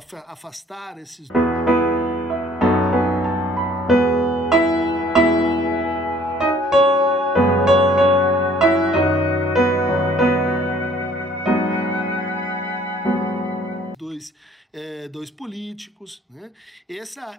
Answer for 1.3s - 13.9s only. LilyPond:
<<
  \new Staff \with { instrumentName = "Flute section" } { \time 4/4 \key e \major \tempo 4 = 95 << { r1 | gis''1~ | gis''1 | fis''1 |
b''1 | } \\ { r1 | <e' b'>1 | <fis' cis''>1 | <b' dis''>1 |
gis'1 | } >> }
  \new Staff \with { instrumentName = "Grand piano" } { \time 4/4 \key e \major << { r4. e''8 fis''8 gis''8 a''8 b''8 | <b b'>4 <e' e''>4 <e' e''>2 | <dis' dis''>8 <cis' cis''>4 <b b'>8 <cis' cis''>8 <cis' cis''>4 <e' e''>8 | <dis' dis''>4 <b b'>4 <b b'>2 |
<dis' dis''>2 r2 | } \\ { <b e' gis' b'>8 <b e' gis' b'>4. <b dis' fis' a'>8 <b dis' fis' b'>4~ <b dis' fis' b'>16 r16 | r1 | r1 | r1 |
r1 | } >> }
  \new Staff \with { instrumentName = "Grand piano" } { \clef bass \time 4/4 \key e \major <e, b,>2 <b,, fis,>2 | <e, b, gis>2 <e, b, gis>8 r4. | r4. <fis, cis gis>4. r4 | <fis, dis fis>4. <fis, dis fis>8 r2 |
<gis, fis b>8 r2 <gis, fis b>8 r4 | }
>>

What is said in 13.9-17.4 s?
dois, eh, dois políticos. Né? Essa,